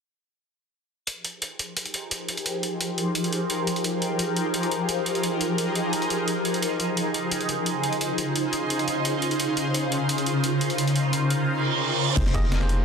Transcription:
1.07 F3 D#4 G4 G#4 A#4 C5, closed hi-hat
1.25 closed hi-hat
1.42 closed hi-hat
1.59 closed hi-hat
1.77 closed hi-hat
1.86 closed hi-hat
1.94 closed hi-hat
2.11 closed hi-hat
2.29 closed hi-hat
2.37 closed hi-hat
2.46 closed hi-hat
2.63 closed hi-hat
2.81 closed hi-hat
2.98 closed hi-hat
3.15 closed hi-hat
3.24 closed hi-hat
3.33 closed hi-hat
3.50 closed hi-hat
3.67 closed hi-hat
3.76 closed hi-hat
3.84 closed hi-hat
4.02 closed hi-hat
4.19 closed hi-hat
4.36 closed hi-hat
4.54 closed hi-hat
4.63 closed hi-hat
4.71 closed hi-hat
4.89 closed hi-hat
5.06 closed hi-hat
5.15 closed hi-hat
5.23 closed hi-hat
5.41 closed hi-hat
5.58 closed hi-hat
5.75 closed hi-hat
5.93 closed hi-hat
6.02 closed hi-hat
6.10 closed hi-hat
6.28 closed hi-hat
6.45 closed hi-hat
6.54 closed hi-hat
6.62 C#3 F4 C5, closed hi-hat
6.80 closed hi-hat
6.97 closed hi-hat
7.14 closed hi-hat
7.31 closed hi-hat
7.41 closed hi-hat
7.49 closed hi-hat
7.66 closed hi-hat
7.83 closed hi-hat
7.93 closed hi-hat
8.01 closed hi-hat
8.18 closed hi-hat
8.36 closed hi-hat
8.53 closed hi-hat
8.70 closed hi-hat
8.79 closed hi-hat
8.88 closed hi-hat
9.05 closed hi-hat
9.22 closed hi-hat
9.31 closed hi-hat
9.40 A#4, closed hi-hat
9.57 closed hi-hat
9.74 closed hi-hat
9.92 closed hi-hat
10.09 closed hi-hat
10.18 closed hi-hat
10.26 closed hi-hat
10.44 closed hi-hat
10.61 closed hi-hat
10.70 closed hi-hat
10.78 closed hi-hat
10.88 closed hi-hat
10.96 closed hi-hat
11.13 closed hi-hat
11.30 closed hi-hat
11.48 reverse cymbal
12.16 F1 G#3 A#3 D#4 G4 G#4 C5 G5, kick, closed hi-hat, crash
12.26 snare
12.34 A#3 D#4 G4 G#4 D#5, kick, closed hi-hat
12.52 snare, closed hi-hat
12.60 A#3 D#4 G4 G#4 C5, snare
12.69 closed hi-hat

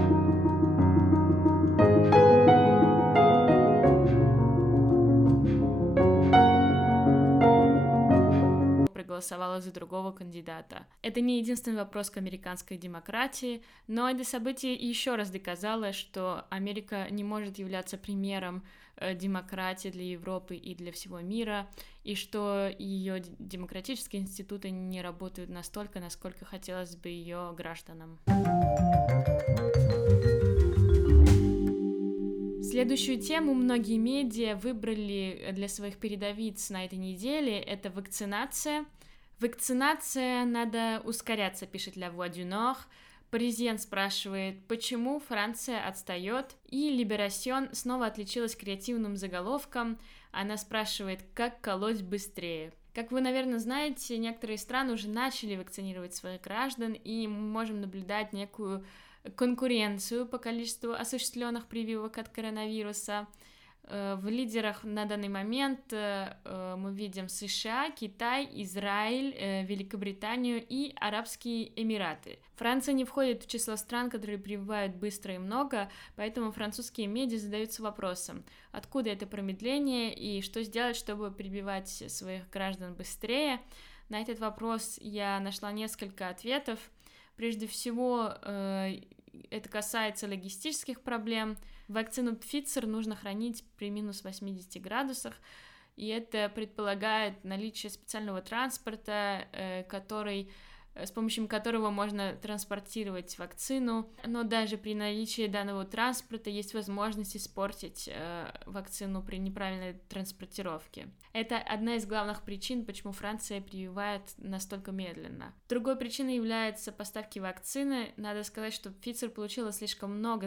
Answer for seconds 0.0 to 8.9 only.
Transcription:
Already playing: F#2 D#3 F#4 D#5
0.10 D#4
0.28 D#3
0.45 D#4
0.62 D#3
0.78 F#2
0.96 D#3
1.12 D#4
1.29 D#3
1.45 D#4
1.63 D#3
1.79 G#2 G#4 D#5
1.96 D#3
2.12 G#3 B4 G#5
2.30 B3
2.46 D#3 B4 F#5
2.65 G#3
2.82 D#3
2.98 D#4
3.14 G#3 G#4 F5
3.30 B3
3.48 D#3 F#4 D#5
3.65 G#3
3.83 C#2 F#4 C#5
4.01 A#2
4.19 C#3
4.38 A#3
4.56 A#2
4.73 C#3
4.90 A#2
5.08 C#4
5.26 C#2
5.44 G#2
5.62 C#3
5.80 F3
5.97 F#2 F#4 C#5
6.16 C#3
6.33 A#3 A#4 F#5
6.53 C#4
6.69 C#3
6.87 A#3
7.06 C#3
7.23 C#4
7.41 A#3 A#4 F5
7.58 C#4
7.75 C#3
7.93 A#3
8.09 F#2 F#4 D#5
8.27 C#3
8.43 F#3
8.60 C#4
8.78 C#3

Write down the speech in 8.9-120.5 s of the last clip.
проголосовало за другого кандидата. Это не единственный вопрос к американской демократии, но это событие еще раз доказало, что Америка не может являться примером э, демократии для Европы и для всего мира, и что ее демократические институты не работают настолько, насколько хотелось бы ее гражданам. Следующую тему многие медиа выбрали для своих передовиц на этой неделе. Это вакцинация. Вакцинация надо ускоряться, пишет Ля du Президент спрашивает, почему Франция отстает, и Либерасьон снова отличилась креативным заголовком. Она спрашивает, как колоть быстрее. Как вы, наверное, знаете, некоторые страны уже начали вакцинировать своих граждан, и мы можем наблюдать некую конкуренцию по количеству осуществленных прививок от коронавируса. Э, в лидерах на данный момент э, э, мы видим США, Китай, Израиль, Великобританию и Арабские Эмираты. Франция не входит в число стран, которые прививают быстро и много, поэтому французские медиа задаются вопросом, откуда это промедление и что сделать, чтобы прививать своих граждан быстрее. На этот вопрос я нашла несколько ответов. Прежде всего, это касается логистических проблем. Вакцину Pfizer нужно хранить при минус 80 градусах, и это предполагает наличие специального транспорта, э, который с помощью которого можно транспортировать вакцину, но даже при наличии данного транспорта есть возможность испортить э, вакцину при неправильной транспортировке. Это одна из главных причин, почему Франция прививает настолько медленно. Другой причиной является поставки вакцины. Надо сказать, что Pfizer получила слишком много